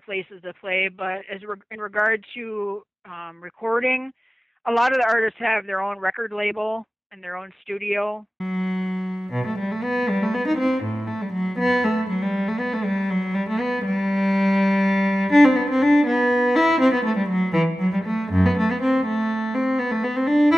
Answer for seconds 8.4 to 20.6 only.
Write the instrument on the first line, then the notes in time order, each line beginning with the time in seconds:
cello
Already playing: F#3
9.32 B2
9.46 A3
9.58 G3
9.72 A3
9.83 B3
10.09 G3
10.22 A3
10.34 B3
10.47 D#4
10.58 C4
10.83 A2
11.07 A3
11.21 G3
11.33 F#3
11.58 B3
11.84 A3
12.09 F#3
12.22 G3
12.48 A3
12.59 B3
12.73 A3
12.84 G3
13.10 F#3
13.34 G3
13.48 A3
13.60 B3
13.85 G3
15.32 D4
15.44 C4
15.55 B3
15.70 C4
15.82 D4
16.06 B3
16.55 E4
16.80 C4
16.93 B3
17.05 A3
17.17 G3
17.29 F#3
17.53 E3
17.79 F#3
17.93 G3
18.04 A3
18.31 F#2
18.46 B3
18.57 A3
18.71 B3
18.82 C4
19.06 A3
19.54 C4
19.79 B3
19.91 A3
20.03 B3
20.16 C4
20.27 D4
20.52 E4